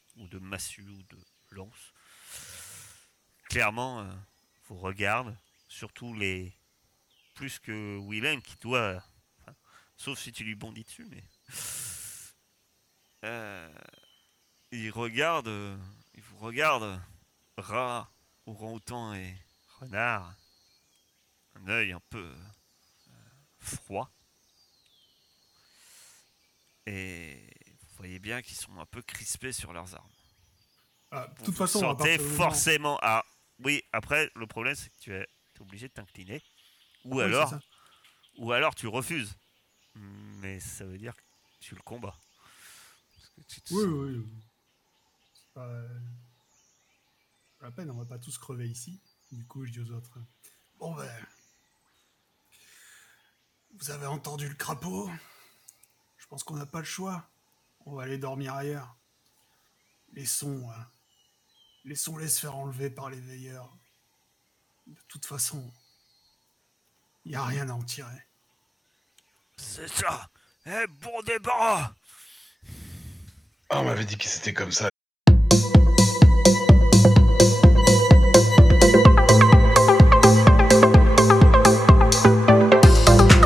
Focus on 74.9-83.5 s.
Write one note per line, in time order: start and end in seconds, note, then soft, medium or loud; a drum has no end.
75.27 75.39 A2 medium
75.27 75.39 G3 medium
75.27 75.39 F4 medium
75.27 82.36 B4 medium
75.27 75.39 C5 loud
75.27 82.36 B5 medium
75.27 kick loud
75.51 75.72 A2 medium
75.51 75.72 G3 medium
75.51 75.72 F4 medium
75.51 75.72 C5 loud
75.51 open hi-hat medium
75.74 75.95 A2 medium
75.74 75.95 G3 medium
75.74 75.95 F4 medium
75.74 75.95 C5 loud
75.74 kick loud
75.98 76.06 A2 medium
75.98 76.06 G3 medium
75.98 76.06 F4 medium
75.98 76.06 C5 medium
75.98 open hi-hat loud
76.22 76.43 A2 medium
76.22 76.43 G3 medium
76.22 76.43 F4 medium
76.22 76.43 C5 medium
76.22 kick loud
76.45 76.66 A2 medium
76.45 76.66 G3 medium
76.45 76.66 F4 medium
76.45 76.66 C5 loud
76.45 open hi-hat loud
76.69 76.81 A2 loud
76.69 76.81 G3 medium
76.69 76.81 F4 medium
76.69 76.81 D5 loud
76.69 kick loud
76.92 77.00 A2 medium
76.92 77.00 G3 medium
76.92 77.00 F4 medium
76.92 77.00 C5 medium
76.92 open hi-hat loud
77.05 77.12 A2 medium
77.05 77.12 G3 medium
77.05 77.12 F4 medium
77.05 77.12 C5 loud
77.16 77.28 A2 medium
77.16 77.28 G3 medium
77.16 77.28 F4 medium
77.16 77.28 C5 loud
77.16 kick loud
77.40 77.61 A2 medium
77.40 77.61 G3 medium
77.40 77.61 F4 medium
77.40 77.61 C5 loud
77.40 open hi-hat loud
77.63 77.84 A2 medium
77.63 77.84 G3 medium
77.63 77.84 F4 medium
77.63 77.84 C5 loud
77.63 kick loud
77.87 77.95 A2 medium
77.87 77.95 G3 medium
77.87 77.95 F4 medium
77.87 77.95 C5 medium
77.87 open hi-hat loud
78.11 78.32 A2 medium
78.11 78.32 G3 medium
78.11 78.32 F4 medium
78.11 78.32 C5 medium
78.11 kick loud
78.34 78.55 A2 medium
78.34 78.55 G3 medium
78.34 78.55 F4 medium
78.34 78.55 C5 loud
78.34 open hi-hat loud
78.58 78.70 A2 medium
78.58 78.70 G3 medium
78.58 78.70 F4 medium
78.58 78.70 D5 loud
78.58 kick loud
78.70 kick medium
78.82 78.89 A2 medium
78.82 78.89 G3 medium
78.82 78.89 F4 medium
78.82 78.89 C5 medium
78.82 open hi-hat loud
78.94 79.01 A2 medium
78.94 79.01 G3 medium
78.94 79.01 F4 medium
78.94 79.01 C5 medium
79.05 79.17 A2 medium
79.05 79.17 A3 medium
79.05 79.17 G4 medium
79.05 79.11 C5 medium
79.05 79.17 C5 loud
79.05 kick loud
79.17 79.23 G4 medium
79.29 79.50 A2 medium
79.29 79.50 A3 medium
79.29 79.50 G4 medium
79.29 79.50 C5 loud
79.29 open hi-hat loud
79.41 79.47 C5 medium
79.52 79.73 A2 medium
79.52 79.73 A3 medium
79.52 79.59 G4 medium
79.52 79.73 G4 medium
79.52 79.73 C5 loud
79.52 kick loud
79.76 79.84 A2 medium
79.76 79.84 A3 medium
79.76 79.84 G4 medium
79.76 79.84 C5 medium
79.76 79.82 C5 medium
79.76 open hi-hat loud
79.88 79.94 G4 medium
80.00 80.21 A2 medium
80.00 80.21 A3 medium
80.00 80.21 G4 medium
80.00 80.21 C5 medium
80.00 kick loud
80.12 80.18 C5 medium
80.23 80.44 A2 medium
80.23 80.44 A3 medium
80.23 80.44 G4 medium
80.23 80.29 G4 medium
80.23 80.44 C5 loud
80.23 open hi-hat loud
80.47 80.59 A2 medium
80.47 80.59 A3 medium
80.47 80.59 G4 medium
80.47 80.53 C5 medium
80.47 80.59 D5 loud
80.47 kick loud
80.59 80.65 G4 medium
80.70 80.78 A2 medium
80.70 80.78 A3 medium
80.70 80.78 G4 medium
80.70 80.78 C5 medium
80.70 open hi-hat loud
80.83 80.90 A2 medium
80.83 80.90 A3 medium
80.83 80.90 G4 medium
80.83 80.90 C5 medium
80.83 80.88 C5 medium
80.94 81.06 A2 medium
80.94 81.06 A3 medium
80.94 81.06 G4 medium
80.94 81.00 G4 medium
80.94 81.06 C5 loud
80.94 kick loud
81.18 81.39 A2 medium
81.18 81.39 A3 medium
81.18 81.39 G4 medium
81.18 81.39 C5 loud
81.18 81.24 C5 medium
81.18 open hi-hat loud
81.30 81.36 G4 medium
81.41 81.62 A2 loud
81.41 81.62 A3 medium
81.41 81.62 G4 medium
81.41 81.62 C5 loud
81.41 kick loud
81.54 81.59 C5 medium
81.65 81.73 A2 medium
81.65 81.73 A3 medium
81.65 81.71 G4 medium
81.65 81.73 G4 medium
81.65 81.73 C5 medium
81.65 open hi-hat loud
81.89 82.10 A2 medium
81.89 82.10 A3 medium
81.89 82.10 G4 medium
81.89 81.95 C5 medium
81.89 82.10 C5 medium
81.89 kick loud
82.01 82.07 G4 medium
82.12 open hi-hat loud
82.25 82.31 A2 medium
82.25 82.32 A3 medium
82.25 82.33 G4 medium
82.25 82.31 G4 medium
82.25 82.32 B4 medium
82.48 82.69 A2 medium
82.48 82.69 A3 medium
82.48 82.69 G4 medium
82.48 82.69 D5 medium
82.72 82.80 A3 medium
82.72 82.80 G4 medium
82.72 82.80 C5 medium
82.83 82.95 A2 medium
82.83 82.95 G3 medium
82.83 82.95 F4 medium
82.83 82.89 G4 medium
82.83 83.46 B4 medium
82.83 82.95 C5 loud
82.83 83.46 B5 medium
82.83 kick loud
82.83 closed hi-hat medium
82.83 crash medium
82.83 tambourine soft
82.95 closed hi-hat soft
82.95 tambourine soft
83.07 83.15 A1 medium
83.07 83.28 A2 loud
83.07 83.28 G3 medium
83.07 83.28 F4 medium
83.07 83.28 C5 loud
83.07 83.13 D5 medium
83.07 open hi-hat loud
83.07 tambourine medium
83.19 83.27 A1 medium
83.19 83.25 G4 medium
83.19 closed hi-hat medium
83.19 tambourine soft
83.30 83.46 A2 medium
83.30 83.46 G3 medium
83.30 83.46 F4 medium
83.30 83.46 C5 loud
83.30 kick loud
83.30 clap loud
83.30 closed hi-hat medium
83.30 tambourine soft
83.43 83.46 D5 medium
83.43 closed hi-hat soft
83.43 tambourine soft